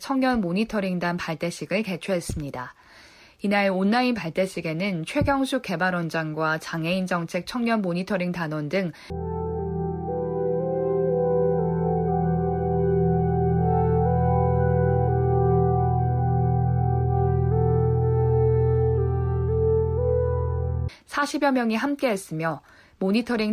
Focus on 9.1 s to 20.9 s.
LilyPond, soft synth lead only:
\new Staff \with { instrumentName = "Soft synth lead" } { \time 4/4 \key e \minor \tempo 4 = 61 a'8 g'8 b'8 c''8 b'8 a'8 g'8. r16 | r8 a'8 b'4 g'4. r8 | g'8 a'8 a'4 g'8 a'8 b'4 | }